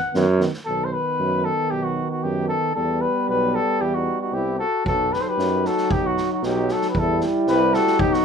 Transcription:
Already playing: F#5
0.14 F#2 D#3 B3, snare
0.38 D#3 B3, snare
0.53 snare
0.65 B1 D#3 B3 A4
0.85 C5
0.93 B4
1.19 F#2
1.44 A4
1.71 B1 G4
1.83 F#4
2.11 F#4
2.23 F#2 G4
2.49 A4
2.75 E2 G3 B3 A4
3.01 B4
3.29 B1 B4
3.55 A4
3.80 E2 E4 G4
3.95 D#4 F#4
4.21 D#4 F#4
4.32 C2 E4 G4
4.59 F#4 A4
4.84 B1 F#3 D#4 F#4 A4, kick
5.13 G4 B4, snare
5.21 A4 C5
5.29 G4 B4
5.38 F#2, snare
5.65 F#4 A4, snare
5.77 snare
5.91 B1 D#4 G4, kick
6.06 D#4 F#4
6.17 snare
6.33 D#4 F#4
6.42 B1 D#4 G4, snare
6.69 F#4 A4, snare
6.81 snare
6.90 G4 B4
6.94 E2 G3 E4 A4, kick
7.01 E4
7.21 snare
7.47 C2 G4 B4, snare
7.74 F#4 A4, snare
7.87 snare
7.99 B1 F#3 D#4 G4, kick
8.13 D#4 F#4, snare

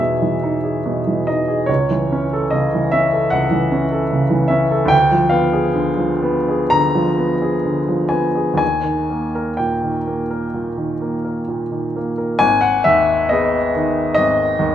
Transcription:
Already playing: E2 E3 D#4 G#4 B4 C#5 E5
0.00 B2
0.22 E3
0.43 D#4
0.64 G#4
0.86 B2
1.07 E3
1.27 D#4 D#5
1.48 G#4
1.66 C#2 C#5
1.90 E3
2.12 C#4
2.33 A4
2.50 C#3 D#5
2.74 E3
2.91 C#4 E5
3.13 A4
3.30 C#2 F#5
3.51 E3
3.72 C#4
3.92 A4
4.11 C#3
4.30 E3
4.48 C#4 E5
4.71 A4
4.86 D2 G5
5.11 F3
5.29 B3 F5
5.53 G#4
5.75 D3
5.97 F3
6.22 B3
6.48 G#4
6.70 D3 A#5
6.95 F3
7.18 B3
7.42 G#4
7.65 D3
7.89 F3
8.09 B3 G#5
8.35 G#4
8.54 D#2 G#5
8.84 D#3
9.10 A#3
9.35 A#4
9.57 A#2 G5
9.83 D#3
10.07 A#3
10.31 A#4
10.54 A#2
10.77 D#3
11.02 A#3
11.25 A#4
11.48 A#2
11.71 D#3
11.96 A#3
12.18 A#4
12.39 G#1 G#5
12.61 F#5
12.84 D#2 E5
13.29 B3 G#4 D#5
13.76 D#3
14.14 G#1 D#5
14.59 D#2

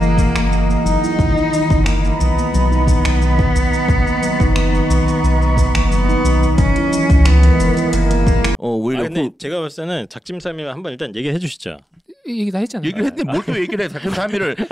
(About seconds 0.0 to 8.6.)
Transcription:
Already playing: F#1 E3 A#3 G#4 D#5 F#5 A#5
0.03 shaker
0.18 kick, shaker
0.36 F#1, finger snap, shaker
0.52 shaker
0.69 A#3, shaker
0.85 F#1 F#3 D#4, shaker
1.03 E4, shaker
1.19 B1 D#3 A#5 B5, kick, shaker
1.38 shaker
1.52 D#3, shaker
1.70 F#1, kick, shaker
1.86 A#3, finger snap, shaker
2.05 shaker
2.20 B1 B3, shaker
2.38 A#3, shaker
2.54 B1 F#3, shaker
2.72 D#4, shaker
2.87 D#3, kick, shaker
3.05 B1, finger snap, shaker
3.21 D#3, shaker
3.39 kick, shaker
3.55 B1, shaker
3.73 shaker
3.88 B1 C#6, kick, shaker
4.06 A#3, shaker
4.22 F#3, shaker
4.40 F#1 D#4, kick, shaker
4.56 D#3, finger snap, shaker
4.74 shaker
4.89 B1 D#3, shaker
5.08 shaker
5.23 B1, shaker
5.42 shaker
5.57 kick, shaker
5.75 F#1 A#3, finger snap, shaker
5.90 F#3 B3, shaker
6.09 D#4, shaker
6.24 B1 D#3, shaker
6.43 shaker
6.58 F#1 F#3 G#3 C#4 E4 A#4 D#5, kick, closed hi-hat, shaker
6.76 E4, closed hi-hat
6.92 E3, shaker
7.10 C#2, kick, closed hi-hat, shaker
7.26 E3 B3, finger snap, closed hi-hat, shaker
7.43 closed hi-hat
7.59 F#1, shaker
7.77 closed hi-hat, shaker
7.93 F#1 A#3, closed hi-hat, shaker
8.11 A#3, closed hi-hat
8.27 F#3, kick, shaker
8.44 F#1 E4, finger snap, shaker

